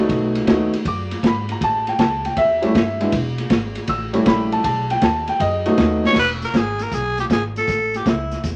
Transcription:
0.00 0.44 F#3 medium
0.00 0.44 A3 medium
0.00 0.45 B3 medium
0.00 0.45 D#4 medium
0.09 0.36 B1 medium
0.09 kick medium
0.09 snare soft
0.09 ride medium
0.35 snare soft
0.35 ride medium
0.47 0.74 D#2 medium
0.47 0.70 F#3 medium
0.47 0.70 A3 medium
0.47 0.70 B3 medium
0.47 0.71 D#4 medium
0.47 kick medium
0.47 snare loud
0.47 ride medium
0.73 snare soft
0.73 ride medium
0.85 1.12 F#2 medium
0.85 1.23 D6 loud
0.85 kick medium
0.85 ride medium
1.11 snare soft
1.11 ride medium
1.23 1.50 G#2 loud
1.23 1.49 B5 medium
1.23 kick medium
1.23 snare loud
1.23 ride medium
1.49 1.62 A#5 medium
1.49 snare soft
1.49 ride medium
1.61 1.88 A1 medium
1.61 1.87 A5 loud
1.61 kick medium
1.61 snare soft
1.61 ride medium
1.87 1.99 G5 medium
1.87 snare soft
1.87 ride medium
1.99 2.26 C#2 loud
1.99 2.24 A5 medium
1.99 kick medium
1.99 snare loud
1.99 ride medium
2.25 2.37 G5 medium
2.25 snare soft
2.25 ride medium
2.36 2.63 E2 medium
2.36 3.11 E5 loud
2.36 kick medium
2.36 snare soft
2.36 ride medium
2.62 2.73 G3 medium
2.62 2.73 A3 medium
2.62 2.73 C#4 medium
2.62 2.74 E4 medium
2.62 snare soft
2.62 ride medium
2.75 3.02 G2 medium
2.75 kick medium
2.75 snare loud
2.75 ride medium
3.00 3.11 G#3 medium
3.00 3.11 B3 medium
3.00 3.12 D4 medium
3.00 3.12 E4 medium
3.00 snare soft
3.00 ride medium
3.12 3.39 E1 loud
3.12 kick loud
3.12 snare soft
3.12 ride loud
3.38 snare soft
3.38 ride medium
3.50 3.77 G#1 loud
3.50 kick medium
3.50 snare loud
3.50 ride medium
3.75 snare soft
3.75 ride medium
3.87 4.15 A1 medium
3.87 4.25 E6 loud
3.87 kick medium
3.87 snare soft
3.87 ride medium
4.13 4.61 G3 medium
4.13 4.61 A3 medium
4.13 4.62 C#4 medium
4.13 4.62 E4 medium
4.13 snare soft
4.13 ride medium
4.26 4.53 A#1 loud
4.26 4.51 B5 loud
4.26 kick medium
4.26 snare loud
4.26 ride medium
4.52 4.63 A5 medium
4.52 snare soft
4.52 ride medium
4.64 4.91 B1 medium
4.64 4.89 A5 medium
4.64 kick medium
4.64 ride loud
4.90 5.02 G5 medium
4.90 snare soft
4.90 ride medium
5.02 5.29 D#2 loud
5.02 5.28 A5 medium
5.02 kick medium
5.02 snare loud
5.02 ride medium
5.27 5.40 G5 medium
5.27 snare soft
5.27 ride medium
5.40 5.67 F#2 loud
5.40 6.14 D#5 loud
5.40 kick medium
5.40 snare soft
5.40 ride medium
5.66 6.13 F#3 medium
5.66 6.13 A3 medium
5.66 6.14 B3 medium
5.66 6.14 D#4 medium
5.66 snare soft
5.66 ride medium
5.78 6.05 D#2 loud
5.78 kick medium
5.78 snare loud
5.78 ride medium
6.04 6.17 C#5 loud
6.04 snare medium
6.13 6.43 E1 medium
6.13 kick medium
6.13 snare loud
6.13 crash loud
6.17 6.30 B4 loud
6.17 snare soft
6.42 6.59 A#4 medium
6.42 snare soft
6.42 closed hi-hat medium
6.54 6.81 G#1 medium
6.54 6.84 G#4 medium
6.54 kick medium
6.54 snare loud
6.54 closed hi-hat medium
6.79 6.96 A#4 medium
6.79 snare soft
6.79 closed hi-hat medium
6.92 7.19 B1 medium
6.92 7.19 G#4 loud
6.92 kick medium
6.92 snare soft
6.92 closed hi-hat medium
7.18 7.25 G4 medium
7.18 snare soft
7.18 closed hi-hat medium
7.30 7.57 G#1 medium
7.30 7.43 G#4 medium
7.30 kick medium
7.30 snare loud
7.30 closed hi-hat medium
7.56 7.98 A4 medium
7.56 snare soft
7.56 closed hi-hat medium
7.68 7.95 A1 medium
7.68 kick medium
7.68 snare soft
7.68 closed hi-hat medium
7.94 8.10 G4 medium
7.94 snare soft
7.94 closed hi-hat medium
8.06 8.33 C#2 loud
8.06 8.45 E4 medium
8.06 kick medium
8.06 snare loud
8.06 closed hi-hat medium
8.31 snare soft
8.31 closed hi-hat medium
8.44 8.55 E2 medium
8.44 kick medium
8.44 snare soft
8.44 closed hi-hat medium

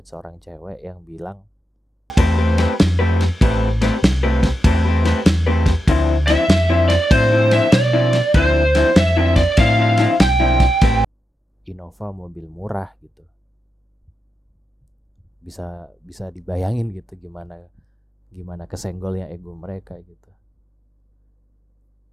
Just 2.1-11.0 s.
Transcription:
2.17 2.65 E2 medium
2.17 2.38 A3 medium
2.17 2.37 C4 medium
2.17 2.37 G4 medium
2.17 2.36 B4 medium
2.17 kick loud
2.17 ride medium
2.38 2.57 A3 medium
2.38 2.57 C4 medium
2.38 2.58 G4 medium
2.38 2.58 B4 medium
2.58 2.72 A3 medium
2.58 2.72 C4 medium
2.58 2.72 G4 medium
2.58 2.72 B4 medium
2.58 snare soft
2.58 ride medium
2.80 3.28 F2 medium
2.80 snare medium
2.80 ride medium
2.99 3.23 A3 medium
2.99 3.23 C4 medium
2.99 3.23 G4 medium
2.99 3.23 B4 medium
3.21 snare soft
3.21 ride soft
3.41 3.88 A1 medium
3.41 3.67 A3 medium
3.41 3.68 C4 medium
3.41 3.68 G4 medium
3.41 3.68 B4 medium
3.41 kick medium
3.41 ride medium
3.81 3.95 A3 medium
3.81 3.96 C4 medium
3.81 3.96 G4 medium
3.81 3.96 B4 medium
3.81 snare soft
3.81 ride medium
4.03 4.50 C2 medium
4.03 snare loud
4.03 ride medium
4.23 4.47 A3 medium
4.23 4.47 C4 medium
4.23 4.46 G4 medium
4.23 4.46 B4 medium
4.43 kick medium
4.43 snare soft
4.43 ride medium
4.64 5.12 E2 medium
4.64 4.85 A3 medium
4.64 4.85 C4 medium
4.64 4.84 G4 medium
4.64 4.84 B4 medium
4.64 kick loud
4.64 ride medium
4.85 5.04 A3 medium
4.85 5.04 C4 medium
4.85 5.04 G4 medium
4.85 5.05 B4 medium
5.05 5.19 A3 medium
5.05 5.19 C4 medium
5.05 5.19 G4 medium
5.05 5.19 B4 medium
5.05 snare soft
5.05 ride medium
5.26 5.73 E2 medium
5.26 snare loud
5.26 ride medium
5.47 5.71 A3 medium
5.47 5.70 C4 medium
5.47 5.70 G4 medium
5.47 5.70 B4 medium
5.66 kick medium
5.66 snare soft
5.66 ride soft
5.87 6.35 D2 medium
5.87 6.14 D3 medium
5.87 6.15 F3 medium
5.87 6.15 C4 medium
5.87 6.15 E4 medium
5.87 kick medium
5.87 ride medium
6.27 6.43 D3 medium
6.27 6.43 F3 medium
6.27 6.43 C4 medium
6.27 6.43 E4 medium
6.27 6.85 E5 medium
6.27 snare soft
6.27 ride medium
6.48 6.96 F2 medium
6.48 snare medium
6.48 ride medium
6.70 6.94 D3 medium
6.70 6.93 F3 medium
6.70 6.93 C4 medium
6.70 6.93 E4 medium
6.88 7.09 D5 medium
6.88 snare soft
6.88 ride medium
7.11 7.59 A2 medium
7.11 7.31 D3 medium
7.11 7.31 F3 medium
7.11 7.31 C4 medium
7.11 7.31 E4 medium
7.11 7.53 C5 medium
7.11 kick loud
7.11 ride medium
7.32 7.50 D3 medium
7.32 7.51 F3 medium
7.32 7.51 C4 medium
7.32 7.51 E4 medium
7.51 7.66 D3 medium
7.51 7.66 F3 medium
7.51 7.66 C4 medium
7.51 7.66 E4 medium
7.51 7.73 E5 medium
7.51 snare soft
7.51 ride medium
7.72 8.20 B2 medium
7.72 8.31 D5 medium
7.72 snare loud
7.72 ride medium
7.93 8.17 D3 medium
7.93 8.17 F3 medium
7.93 8.17 C4 medium
7.93 8.17 E4 medium
8.13 snare soft
8.13 ride soft
8.34 8.82 D2 medium
8.34 8.61 D3 medium
8.34 8.62 F3 medium
8.34 8.62 C4 medium
8.34 8.62 E4 medium
8.34 8.99 C5 medium
8.34 kick medium
8.34 ride medium
8.75 8.89 D3 medium
8.75 8.90 F3 medium
8.75 8.90 C4 medium
8.75 8.90 E4 medium
8.75 snare soft
8.75 ride medium
8.96 9.44 F2 medium
8.96 9.36 E5 medium
8.96 snare loud
8.96 ride medium
9.17 9.41 D3 medium
9.17 9.41 F3 medium
9.17 9.40 C4 medium
9.17 9.40 E4 medium
9.36 9.58 D5 medium
9.36 kick medium
9.36 snare soft
9.36 ride medium
9.57 10.06 A2 medium
9.57 9.78 D3 medium
9.57 9.78 F3 medium
9.57 9.77 C4 medium
9.57 9.77 E4 medium
9.57 10.16 F5 medium
9.57 kick loud
9.57 snare soft
9.57 ride medium
9.78 9.98 D3 medium
9.78 9.98 F3 medium
9.78 9.99 C4 medium
9.78 9.98 E4 medium
9.97 10.13 D3 medium
9.97 10.13 F3 medium
9.97 10.13 C4 medium
9.97 10.13 E4 medium
9.97 snare soft
9.97 ride medium
10.19 10.67 B1 medium
10.19 11.05 G5 medium
10.19 snare loud
10.19 ride medium
10.40 10.64 D3 medium
10.40 10.64 F3 medium
10.40 10.64 C4 medium
10.40 10.63 E4 medium
10.60 kick medium
10.60 snare soft
10.60 ride medium
10.81 11.05 A1 medium
10.81 11.05 A3 medium
10.81 11.05 C4 medium
10.81 11.05 G4 medium
10.81 11.05 B4 medium
10.81 kick medium
10.81 snare soft
10.81 ride medium

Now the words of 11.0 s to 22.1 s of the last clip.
Innova mobil murah gitu. Bisa bisa dibayangin gitu gimana gimana kesenggolnya ego mereka gitu.